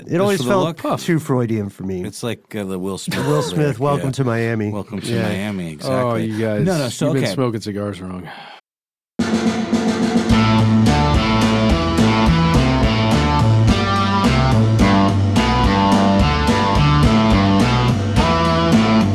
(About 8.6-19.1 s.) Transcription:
9.19 snare
9.33 snare
9.46 snare
9.73 snare
9.87 snare
10.02 snare
10.15 snare
10.29 A1 A2, kick, snare, ride
10.58 A1 A2, ride
10.86 D2 D3, snare, ride
11.13 A1 A2, kick, ride
11.41 snare, ride
11.69 E2 E3, kick, ride
11.97 A1 A2, snare, ride
12.26 E2 E3, kick, ride
12.54 C2 C3, kick, snare, ride
12.83 A1 A2, kick, ride
13.11 D2 D3, snare, ride
13.39 A1 A2, ride
13.67 G2 G3, kick, snare, ride
13.96 ride
14.24 C2 C3, snare, ride
14.51 A1 A2, ride
14.79 G1 G2, kick, snare, ride
15.08 G1 G2, ride
15.36 B1 B2, snare, ride
15.63 G1 G2, kick, ride
15.91 snare, ride
16.19 D2 D3, kick, ride
16.47 G1 G2, snare, ride
16.75 D2 D3, kick, ride
17.03 A1 A2, kick, snare, ride
17.30 G1 G2, kick, ride
17.59 B1 B2, snare, ride
17.88 G1 G2, ride
18.16 E2 E3, kick, snare, ride
18.45 ride
18.72 A1 A2, snare, ride
19.01 G1 G2, ride

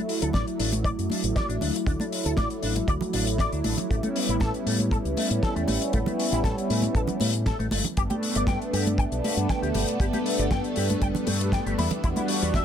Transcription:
Already playing: F#3 A3 E4
0.09 open hi-hat
0.21 D2 A4, closed hi-hat
0.33 A1 D5, kick, snare, closed hi-hat, high conga
0.48 closed hi-hat
0.59 A1 D4, open hi-hat
0.72 closed hi-hat, high conga
0.84 D5, kick, closed hi-hat
0.98 F#2, closed hi-hat
1.09 F#3 A3 D4 E4, open hi-hat, high conga
1.24 A1, closed hi-hat
1.35 D5, kick, snare, closed hi-hat
1.49 A1 D4, closed hi-hat
1.61 D2 D4, open hi-hat, high conga
1.76 closed hi-hat
1.85 D2 F#3 A3 D4 E4, kick, closed hi-hat
2.00 D4, closed hi-hat, high conga
2.12 open hi-hat
2.25 D2 A4, closed hi-hat
2.37 A1 D5, kick, snare, closed hi-hat, high conga
2.50 closed hi-hat
2.62 A1 D4, open hi-hat
2.76 closed hi-hat, high conga
2.88 D2 D5, kick, closed hi-hat
3.01 muted fingered electric bass stroke, closed hi-hat, low conga
3.13 A1 F#3 A3 D4 E4, open hi-hat, high conga
3.27 closed hi-hat
3.38 D5, kick, snare, closed hi-hat
3.52 D2 D4, closed hi-hat
3.64 A1 D4, open hi-hat, high conga
3.78 closed hi-hat, low conga
3.89 A1 G3 A3 B3 C#4 E4, kick, closed hi-hat
4.03 A3, closed hi-hat, high conga
4.16 open hi-hat
4.28 A1 E4, closed hi-hat
4.40 A2 A4, kick, snare, closed hi-hat, high conga
4.54 closed hi-hat
4.66 A2 A3, open hi-hat
4.79 closed hi-hat, high conga
4.91 A4, kick, closed hi-hat
5.05 C#2, closed hi-hat
5.16 G3 A3 B3 C#4 E4, open hi-hat, high conga
5.30 A2, closed hi-hat
5.42 A4, kick, snare, closed hi-hat
5.56 E2 A3, closed hi-hat
5.68 A1 A3, open hi-hat, high conga
5.82 closed hi-hat
5.92 A1 G3 A3 B3 C#4 E4, kick, closed hi-hat
6.06 A3, closed hi-hat, high conga, low conga
6.19 open hi-hat
6.32 A1 E4, snare, closed hi-hat
6.44 A2 A4, kick, snare, closed hi-hat, high conga
6.58 closed hi-hat
6.70 A2 A3, open hi-hat
6.82 closed hi-hat, high conga
6.95 A1 A4, kick, closed hi-hat
7.07 closed hi-hat, low conga
7.20 A2 A3, open hi-hat, high conga
7.33 closed hi-hat
7.46 A4, kick, snare, closed hi-hat
7.59 A1 A3, closed hi-hat
7.71 G1 A3, open hi-hat, high conga
7.84 closed hi-hat, low conga
7.96 G1 G3 A3 B3 D4 G4 A4, kick, closed hi-hat
8.10 G4, closed hi-hat, high conga
8.23 open hi-hat
8.35 G1 D5, closed hi-hat
8.47 G2 G5, kick, snare, closed hi-hat, high conga
8.62 closed hi-hat
8.73 G2 G4, open hi-hat
8.87 closed hi-hat, high conga
8.98 G5, kick, closed hi-hat
9.11 B1, closed hi-hat
9.23 A3 B3 D4 G4, open hi-hat, high conga
9.37 G2, closed hi-hat
9.49 G5, kick, snare, closed hi-hat
9.62 D2 G4, closed hi-hat
9.74 G1 G4, open hi-hat, high conga
9.88 closed hi-hat
9.99 G1 A3 B3 D4 G4, kick, closed hi-hat
10.13 G4, closed hi-hat, high conga
10.26 open hi-hat
10.39 G1 D5, closed hi-hat
10.51 G2 G5, kick, snare, closed hi-hat, high conga
10.64 closed hi-hat
10.76 G2 G4, open hi-hat
10.90 closed hi-hat, high conga
11.02 G1 G5, kick, closed hi-hat
11.15 closed hi-hat, low conga
11.26 G2 A3 B3 D4 G4, open hi-hat, high conga
11.41 closed hi-hat
11.52 G5, kick, snare, closed hi-hat
11.66 G1 G4, closed hi-hat
11.78 E2 E4 D5, open hi-hat, high conga
11.91 closed hi-hat, low conga
12.03 E2 G3 B3 D4 E4 F#4, kick, closed hi-hat
12.16 E4, closed hi-hat, high conga
12.28 open hi-hat
12.42 E2 B4, closed hi-hat
12.54 E1 E5, kick, snare, closed hi-hat, high conga

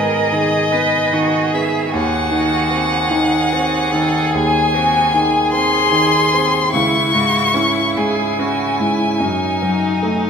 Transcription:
Already playing: G#2 D#3 B3 G#4 A#4 D#5
0.32 D#3 G#4
0.72 B3 B4
1.13 D#3 F#4
1.53 B3 G#4 E5
1.88 F#4 G#4 G#5
1.93 D#2 F#5
2.31 D#3
2.71 C4
3.11 D#3 D#4
3.52 C4 F#4
3.93 D#3 A4
4.32 D#2 G#4 G#5
4.74 C4 F#4
5.13 D#3 G#4
5.52 C4 C6
5.91 D#3
6.33 C4
6.72 C#2 E4 C#6
7.13 G#2 F#4
7.54 C#4 E4
7.97 G#2 G#4 G#5
8.39 C#4 F#4
8.80 G#2 E4
9.18 F#2 D#4
9.62 F#3
10.02 A3

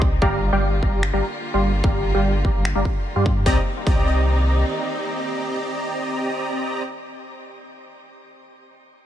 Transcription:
Already playing: C2 A#3 C4 D4 D#4
0.02 kick
0.22 G1 D3 G3 A#3 F4 G4 D5 F5 A#5, kick
0.52 G1 G3 G4 D5 F5 G5
0.83 G1 G3 G4 D5 F5 A#5, kick
1.03 finger snap
1.13 G1 G3 G4 D5 F5 A#5
1.54 G1 G3 G4 D5 F5 C6
1.84 G1 G3 G4 D5 F5 A#5, kick
2.14 G1 G3 G4 D5 F5 G5
2.45 G1 G3 G4 D5 F5 A#5, kick
2.65 finger snap
2.75 G1 G3 G4 D5 F5 A#5
2.85 kick
3.16 G2 G3 G4 D5 F5 C6
3.26 kick
3.46 C2 D#3 A#3 C4 D#4 G4 D5 D#5 A#5, kick
3.87 C2 C4 G4 D5 D#5 A#5, kick

